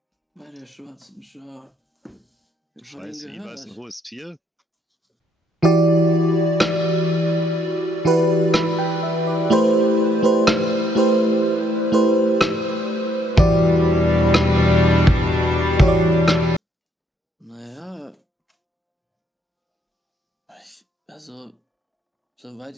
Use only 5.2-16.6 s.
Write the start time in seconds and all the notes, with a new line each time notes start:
5.62 E3 E4 F#4 G4 D5
6.60 cross-stick
8.05 E3 E4 F#4 G4 B4
8.54 B5, cross-stick
8.79 G5
9.03 E5
9.27 D5
9.50 A3 E4 G4 B4 C5
10.23 A3 E4 G4 B4 C5
10.47 cross-stick
10.95 A3 E4 G4 B4 C5
11.92 A3 E4 G4 B4 C5
12.41 cross-stick
13.37 E2 B2 E3 G3 D4 E4 F#4 G4 D5, kick
14.34 cross-stick
15.07 kick
15.79 E3 E4 F#4 G4 C#5, kick
15.88 D5
16.28 cross-stick